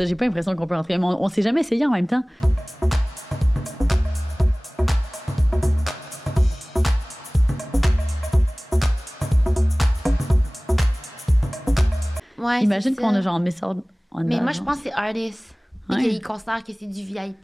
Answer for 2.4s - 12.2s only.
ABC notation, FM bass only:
X:1
M:4/4
L:1/16
Q:"Swing 16ths" 1/4=122
K:C
V:1 name="FM bass" clef=bass
D,, z2 D,, z6 z A,,, D,,4 | D,, z2 D,, z4 z D,, D,,2 z4 | D,, z2 D,, z6 z A,,, D,,4 | D,, z2 D,, z4 z D,, D,,4 A,,, z |
D,, z2 D,, z6 z A,,, D,,4 |]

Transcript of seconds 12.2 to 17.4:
Ouais, Imagine qu'on ça. a genre miss out on Mais moi, je pense que c'est artist. Et Ouais. qu'ils considèrent que c'est du VIP.